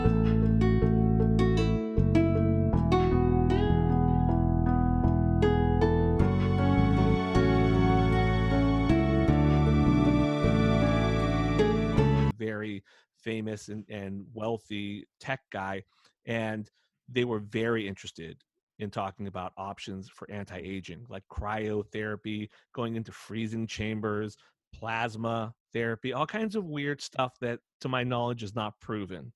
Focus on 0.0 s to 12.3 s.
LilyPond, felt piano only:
\new Staff \with { instrumentName = "Felt piano" } { \time 4/4 \key fis \minor \tempo 4 = 78 a8 a8 a8 a8 a8 a8 a8 e8 | b8 e8 b8 e8 b8 e8 b8 e8 | fis8 cis'8 fis8 cis'8 fis4 cis'4 | d8 a8 d'8 a8 d'4 a8 cis8 | }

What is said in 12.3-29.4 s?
very famous and, and wealthy tech guy, and they were very interested in talking about options for anti-aging like cryotherapy going into freezing chambers plasma therapy all kinds of weird stuff that to my knowledge is not proven.